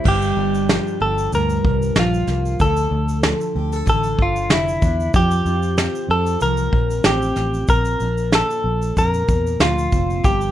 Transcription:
0.00 1.31 G2 medium
0.00 0.12 C3 medium
0.00 0.68 G3 medium
0.00 0.12 C4 medium
0.00 0.12 E4 soft
0.05 0.32 G1 loud
0.05 0.99 G4 medium
0.05 1.01 G4 medium
0.05 kick loud
0.05 crash medium
0.22 shaker medium
0.37 0.77 G1 loud
0.37 3.88 D4 medium
0.54 shaker soft
0.69 1.96 F3 medium
0.69 snare loud
0.69 shaker medium
0.87 shaker soft
1.00 1.27 G1 medium
1.00 2.60 G4 medium
1.00 1.31 A4 medium
1.18 shaker medium
1.32 1.59 D2 medium
1.32 2.67 G2 medium
1.32 1.99 A#4 medium
1.32 shaker medium
1.50 shaker medium
1.64 1.91 C2 medium
1.64 kick loud
1.82 shaker medium
1.96 2.22 A#1 medium
1.96 3.24 F3 medium
1.96 2.63 F4 medium
1.96 snare loud
1.96 shaker medium
2.14 shaker soft
2.27 2.54 C2 loud
2.27 2.67 A#3 medium
2.27 snare soft
2.27 shaker medium
2.45 shaker soft
2.60 2.86 D2 loud
2.60 3.84 D3 medium
2.60 3.55 A4 medium
2.60 3.88 A4 medium
2.60 kick loud
2.60 shaker medium
2.76 shaker medium
2.91 3.32 D2 loud
3.08 shaker soft
3.23 5.13 F3 medium
3.23 snare loud
3.23 shaker medium
3.41 shaker soft
3.55 3.82 D2 medium
3.55 3.73 G4 medium
3.72 5.15 A4 medium
3.72 shaker medium
3.86 4.13 A1 medium
3.86 5.21 D3 medium
3.86 4.21 A4 medium
3.86 kick medium
3.86 shaker medium
4.04 shaker soft
4.19 4.50 G1 medium
4.19 4.52 F4 medium
4.19 kick medium
4.36 shaker medium
4.50 4.76 F1 medium
4.50 5.12 E4 medium
4.50 snare loud
4.50 shaker medium
4.68 shaker soft
4.82 5.09 E2 loud
4.82 5.22 D4 medium
4.82 kick loud
4.82 shaker medium
5.00 shaker soft
5.14 5.40 F2 medium
5.14 6.42 F3 medium
5.14 6.09 G4 medium
5.14 6.11 G4 medium
5.14 kick loud
5.14 shaker medium
5.31 shaker medium
5.45 5.86 F2 loud
5.45 8.02 F4 medium
5.45 shaker soft
5.63 shaker soft
5.78 7.05 C4 medium
5.78 snare loud
5.78 shaker medium
5.95 shaker soft
6.09 6.35 F2 loud
6.09 7.70 G4 medium
6.09 6.42 A4 medium
6.26 shaker medium
6.40 6.68 C2 loud
6.40 9.61 F3 medium
6.40 7.06 A#4 medium
6.40 shaker medium
6.57 shaker medium
6.73 6.99 A#1 medium
6.73 kick medium
6.90 shaker medium
7.04 7.31 A1 medium
7.04 7.37 C4 medium
7.04 7.69 G4 medium
7.04 snare loud
7.04 shaker medium
7.22 shaker soft
7.36 7.63 A1 loud
7.36 8.05 C4 medium
7.36 snare soft
7.36 shaker medium
7.54 shaker soft
7.68 7.95 A#1 loud
7.68 8.96 A#2 medium
7.68 8.35 A#4 loud
7.68 kick loud
7.68 shaker medium
7.85 shaker medium
8.00 8.41 A#1 loud
8.00 10.51 D4 medium
8.00 shaker soft
8.18 shaker soft
8.32 8.98 A4 medium
8.32 snare loud
8.32 shaker medium
8.50 shaker soft
8.64 8.91 A#1 loud
8.82 shaker medium
8.97 9.23 F2 medium
8.97 10.24 A#2 medium
8.97 9.63 A#4 medium
8.97 kick medium
8.97 shaker medium
9.14 shaker medium
9.28 9.55 E2 medium
9.28 kick loud
9.28 shaker medium
9.47 shaker soft
9.60 9.86 D2 medium
9.60 10.51 F3 medium
9.60 10.27 F4 loud
9.60 snare loud
9.60 shaker medium
9.78 shaker soft
9.92 10.19 F1 medium
9.92 10.32 C4 medium
9.92 kick medium
9.92 shaker medium
10.10 shaker soft
10.24 10.51 G1 loud
10.24 10.51 G2 medium
10.24 10.51 G4 medium
10.24 kick loud
10.24 shaker medium
10.41 shaker medium

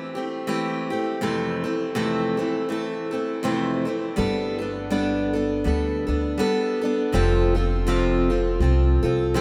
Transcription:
0.00 0.17 E3 soft
0.00 0.17 A3 soft
0.00 0.15 C4 medium
0.00 0.14 G4 medium
0.15 0.46 A3 soft
0.15 0.47 C4 soft
0.15 0.48 G4 soft
0.47 0.91 E3 medium
0.47 0.91 A3 medium
0.47 0.91 C4 medium
0.47 0.89 G4 medium
0.90 1.21 A3 soft
0.90 1.22 C4 soft
0.90 1.22 G4 medium
1.21 1.65 F2 medium
1.21 1.65 C3 medium
1.21 1.65 E3 medium
1.21 1.64 A3 medium
1.21 1.64 C4 medium
1.21 1.62 A4 medium
1.64 1.95 E3 soft
1.64 1.95 A3 soft
1.64 1.95 C4 soft
1.64 1.96 A4 soft
1.95 2.38 F2 medium
1.95 2.38 C3 medium
1.95 2.39 E3 medium
1.95 2.38 A3 medium
1.95 2.37 C4 medium
1.95 2.36 A4 medium
2.37 2.67 E3 soft
2.37 2.69 A3 soft
2.37 2.69 C4 soft
2.37 2.70 A4 soft
2.69 3.12 E3 soft
2.69 3.12 A3 soft
2.69 3.11 C4 soft
2.69 3.10 A4 medium
3.11 3.43 E3 soft
3.11 3.43 A3 soft
3.11 3.44 C4 soft
3.11 3.43 A4 medium
3.43 3.86 F2 medium
3.43 3.87 C3 medium
3.43 3.87 E3 medium
3.43 3.86 A3 medium
3.43 3.85 C4 medium
3.43 3.84 A4 medium
3.85 4.16 E3 soft
3.85 4.16 A3 soft
3.85 4.17 C4 soft
3.85 4.17 A4 soft
4.16 5.62 G1 medium
4.16 4.60 G3 medium
4.16 4.60 B3 medium
4.16 4.59 D4 medium
4.16 4.57 A4 medium
4.59 4.90 B3 soft
4.59 4.90 D4 soft
4.59 4.91 A4 soft
4.90 5.34 G3 medium
4.90 5.34 B3 medium
4.90 5.34 D4 medium
4.90 5.32 A4 medium
5.33 5.64 B3 soft
5.33 5.65 D4 soft
5.33 5.65 A4 soft
5.64 6.06 D2 medium
5.64 6.07 G3 soft
5.64 6.08 B3 medium
5.64 6.07 D4 soft
5.64 6.06 A4 medium
6.07 6.38 D2 medium
6.07 6.38 B3 soft
6.07 6.38 D4 soft
6.07 6.39 A4 soft
6.38 6.81 G3 medium
6.38 6.82 B3 medium
6.38 6.82 D4 medium
6.38 6.80 A4 medium
6.81 7.14 B3 soft
6.81 7.14 D4 soft
6.81 7.13 A4 medium
7.12 8.57 F1 medium
7.12 7.55 F2 medium
7.12 7.56 C3 medium
7.12 7.56 F3 medium
7.12 7.56 C4 medium
7.12 7.55 F4 medium
7.12 7.54 A4 medium
7.55 7.86 F3 soft
7.55 7.87 C4 soft
7.55 7.87 F4 soft
7.55 7.86 A4 soft
7.87 8.29 F2 medium
7.87 8.29 C3 medium
7.87 8.30 F3 medium
7.87 8.30 C4 medium
7.87 8.29 F4 medium
7.87 8.29 A4 medium
8.30 8.59 F3 soft
8.30 8.61 C4 soft
8.30 8.61 F4 soft
8.30 8.61 A4 soft
8.60 9.01 C2 medium
8.60 9.03 F3 soft
8.60 9.04 C4 soft
8.60 9.03 F4 medium
8.60 9.01 A4 medium
9.03 9.33 C2 medium
9.03 9.34 F3 soft
9.03 9.35 C4 soft
9.03 9.35 F4 soft
9.03 9.34 A4 medium
9.34 9.41 F2 medium
9.34 9.41 C3 medium
9.34 9.41 F3 medium
9.34 9.41 C4 medium
9.34 9.41 F4 medium
9.34 9.41 A4 medium

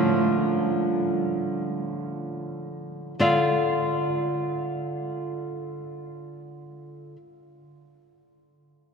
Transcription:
0.00 3.14 D3 soft
0.00 3.14 F3 soft
0.00 1.39 A3 soft
0.00 1.39 F4 soft
3.19 7.16 D3 soft
3.19 7.16 F4 soft
3.19 7.16 A4 soft
3.19 7.17 D5 soft
3.19 7.17 F5 soft

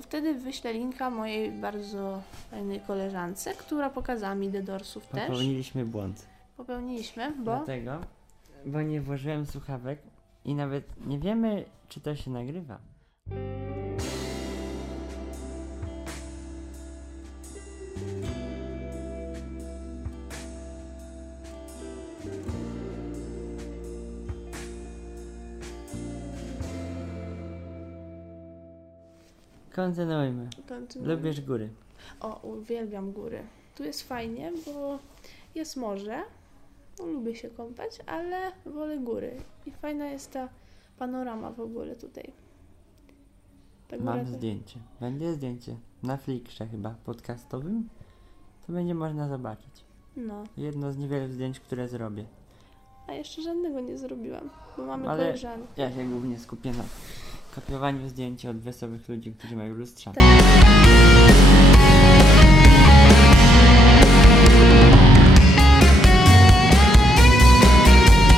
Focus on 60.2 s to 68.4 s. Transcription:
60.20 60.36 B1 loud
60.20 60.39 B2 loud
60.20 60.39 F#3 loud
60.20 60.40 B3 loud
60.20 60.58 F#4 medium
60.20 60.66 F#5 loud
60.39 60.60 F#1 loud
60.39 60.61 F#2 medium
60.39 60.62 C#3 loud
60.39 60.62 F#3 loud
60.39 snare loud
60.39 open hi-hat medium
60.61 60.83 G#1 loud
60.61 60.84 G#2 loud
60.61 60.84 D#3 loud
60.61 60.85 G#3 loud
60.61 60.84 G#4 medium
60.61 kick medium
60.66 60.86 G#5 loud
60.83 61.27 A#1 loud
60.83 61.29 A#2 medium
60.83 61.30 F3 loud
60.83 61.30 A#3 loud
60.83 61.26 A#4 medium
60.83 61.27 A#5 medium
60.83 kick loud
60.83 open hi-hat medium
61.28 61.72 F#1 loud
61.28 61.73 F#2 medium
61.28 61.74 C#3 medium
61.28 61.75 F#3 loud
61.28 snare loud
61.28 open hi-hat medium
61.73 62.17 F#1 medium
61.73 62.19 F#2 loud
61.73 62.19 C#3 medium
61.73 62.20 F#3 loud
61.73 62.39 C#4 medium
61.73 62.44 C#5 loud
61.73 kick loud
61.73 open hi-hat medium
62.19 62.41 G#1 medium
62.19 62.41 G#2 loud
62.19 62.42 D#3 loud
62.19 62.42 G#3 loud
62.19 snare loud
62.19 open hi-hat medium
62.37 62.84 D#4 medium
62.37 62.86 D#5 loud
62.42 62.64 F#1 medium
62.42 62.60 F#2 medium
62.42 62.61 C#3 medium
62.42 kick medium
62.64 62.86 F#1 loud
62.64 62.86 F#2 loud
62.64 62.86 C#3 loud
62.64 62.87 F#3 loud
62.64 kick loud
62.64 open hi-hat medium
62.85 63.29 C#2 medium
62.85 63.32 C#3 medium
62.85 63.32 G#3 loud
62.85 63.09 C#4 medium
62.85 63.32 C#4 loud
62.85 63.05 C#5 medium
63.06 64.84 A#4 medium
63.06 open hi-hat medium
63.10 64.87 A#3 medium
63.10 snare loud
63.32 63.53 F#1 loud
63.32 63.54 F#2 medium
63.32 63.54 C#3 medium
63.32 63.54 F#3 medium
63.32 kick loud
63.32 crash loud
63.54 63.96 B1 loud
63.54 63.99 B2 medium
63.54 63.99 F#3 medium
63.54 64.00 B3 loud
64.00 64.21 F#1 loud
64.00 64.22 F#2 medium
64.00 64.22 C#3 loud
64.00 64.22 F#3 loud
64.00 snare loud
64.00 open hi-hat medium
64.23 64.44 G#1 medium
64.23 64.45 G#2 loud
64.23 64.45 D#3 medium
64.23 64.45 G#3 loud
64.23 kick medium
64.42 64.90 A#2 medium
64.42 64.90 F3 medium
64.42 64.88 A#3 loud
64.42 kick loud
64.47 64.88 A#1 loud
64.47 64.91 A#3 medium
64.47 snare medium
64.71 high tom medium
64.81 high tom medium
64.91 65.33 F#1 loud
64.91 65.35 F#2 medium
64.91 65.36 C#3 medium
64.91 65.36 F#3 medium
64.91 mid tom medium
65.15 floor tom loud
65.26 floor tom medium
65.36 65.50 C#2 medium
65.36 66.04 C#3 medium
65.36 kick loud
65.36 crash medium
65.58 65.72 C#2 medium
65.58 65.81 G#4 medium
65.58 closed hi-hat medium
65.81 65.95 C#2 medium
65.81 66.05 B3 medium
65.81 65.87 F4 medium
65.81 snare medium
65.81 closed hi-hat medium
66.04 66.18 F#1 medium
66.04 66.95 F#2 medium
66.04 66.70 F#4 medium
66.04 kick medium
66.04 closed hi-hat medium
66.26 66.54 F#2 medium
66.26 66.72 A#3 medium
66.26 closed hi-hat medium
66.49 66.95 F#4 medium
66.49 kick medium
66.49 closed hi-hat medium
66.71 66.85 C#2 medium
66.71 66.95 A#3 medium
66.71 67.18 G#4 medium
66.71 snare medium
66.71 closed hi-hat medium
66.94 67.08 B1 medium
66.94 67.17 B2 medium
66.94 kick loud
66.94 closed hi-hat medium
67.16 67.31 B1 medium
67.16 68.08 B2 medium
67.16 67.61 B4 medium
67.16 closed hi-hat medium
67.39 67.54 B1 medium
67.39 closed hi-hat medium
67.62 67.77 B1 medium
67.62 68.07 D#4 medium
67.62 67.85 B4 medium
67.62 snare medium
67.62 closed hi-hat medium
67.85 67.99 B1 medium
67.85 68.07 F#3 medium
67.85 68.37 A#4 medium
67.85 closed hi-hat medium
68.07 68.35 F#1 medium
68.07 68.37 F#2 medium
68.07 kick medium
68.07 closed hi-hat medium
68.29 68.37 F#4 medium
68.29 kick medium
68.29 closed hi-hat medium

